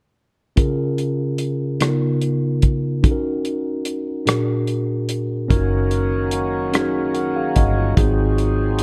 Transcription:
0.56 C#3 C#4 F4 G#4 A#4, kick, closed hi-hat
0.98 closed hi-hat
1.38 closed hi-hat
1.80 C#3 B3 D#4 F4 A4, cross-stick, closed hi-hat
1.88 A#4
2.22 closed hi-hat
2.62 kick, closed hi-hat
3.03 C#4 D#4 F#4 A4, kick, closed hi-hat
3.11 A#4
3.45 closed hi-hat
3.85 closed hi-hat
4.26 A#2 D4 F#4 G#4 A#4, cross-stick, closed hi-hat
4.67 closed hi-hat
5.09 closed hi-hat
5.48 F#1 D#3 F#3 A#3 C#4 D#4 F4 A#4, kick, closed hi-hat
5.56 F#4
5.91 closed hi-hat
6.31 closed hi-hat
6.73 C#4 D#4 F#4 G#4, cross-stick, closed hi-hat
6.81 A#4
7.14 A#4 F#5, closed hi-hat
7.36 G#4 F5
7.56 G1 F#4 D#5, kick, closed hi-hat
7.77 F4 C#5
7.96 G#1 G#2 D#3 G#3 B3 C4 D#4 F#4 G#4, kick, closed hi-hat
8.03 C4
8.38 closed hi-hat
8.79 closed hi-hat

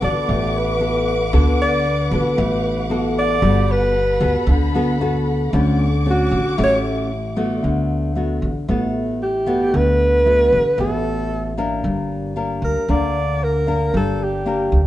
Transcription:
Already playing: D3 B4 F#5 D6
0.01 A1 B3 F#4 A4 D5
0.28 A1 A2
0.58 B4
0.80 B3 F#4 A4
1.33 D2 D3 B3 F#4 A4
1.62 D5
2.11 A1 B3 F#4 A4
2.15 B4
2.37 A1 A2
2.90 B3 F#4 A4
3.19 D5
3.42 G1 G3 B3 F#4 A4 B5
3.72 B4
4.20 D2 B3 F#4 A4
4.47 D2 D3
4.75 B3 F#4 A4
5.01 B3 F#4 A4
5.53 D2 D3 A3 C#4 F#4 D6
6.06 A3 C#4 F#4
6.11 F#4
6.31 A1
6.58 A1 A2 A3 C#4 F#4
6.64 C#5
7.36 A3 B3 F#4
7.62 D2 D3
8.15 A3 B3 F#4
8.42 A1
8.68 A1 A2 A3 B3 F#4
9.23 G4
9.46 A3 B3 F#4
9.74 D2 D3 B4
10.25 A3 B3 F#4
10.52 A1
10.78 A1 A2 A3 B3 F#4 A4
11.57 A#3 D4 A#4
11.83 G1 G3
12.36 A#3 D4 A#4
12.62 D2 A#4
12.88 D2 D3 A#3 D4 A#4 D5
13.44 A#4
13.67 A#3 D4 A#4
13.93 G1 G3 A4
14.24 G4
14.46 A#3 D4 A#4
14.72 D2

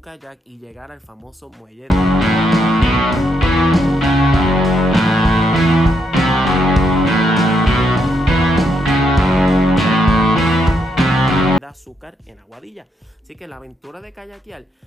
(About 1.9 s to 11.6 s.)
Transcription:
Already playing: F#1 F#2 A#4 C#5 F#5
1.91 kick, open hi-hat
2.21 A1 A2, open hi-hat
2.52 snare, open hi-hat
2.82 B1 B2, kick, open hi-hat
3.11 F#1 F#2, open hi-hat
3.42 E2 E3, kick, open hi-hat
3.72 F#1 F#2, snare, open hi-hat
4.02 C#2 C#3, open hi-hat
4.31 F#1 F#2 A#4 C#5 F#5, kick, open hi-hat
4.65 open hi-hat
4.93 A1 A2, snare, open hi-hat
5.25 kick, open hi-hat
5.54 E2 E3, open hi-hat
5.85 muted overdriven electric guitar stroke, muted fingered electric bass stroke, kick, open hi-hat
6.15 C2 C3, snare, open hi-hat
6.45 F#1 F#2, open hi-hat
6.76 kick, open hi-hat
7.05 A1 A2, open hi-hat
7.37 snare, open hi-hat
7.67 B1 B2, kick, open hi-hat
7.96 F#1 F#2, open hi-hat
8.27 E2 E3, kick, open hi-hat
8.55 F#1 F#2, snare, open hi-hat
8.86 C#2 C#3, open hi-hat
9.16 F#1 F#2 A#4 C#5 F#5, kick, open hi-hat
9.48 open hi-hat
9.77 A1 A2, snare, open hi-hat
10.08 kick, open hi-hat
10.37 E2 E3, open hi-hat
10.67 muted overdriven electric guitar stroke, muted fingered electric bass stroke, kick, open hi-hat
10.98 C2 C3, snare, open hi-hat
11.28 F#1 F#2, open hi-hat

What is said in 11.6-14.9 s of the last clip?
de azúcar en Aguadilla. Así que la aventura de kayakear,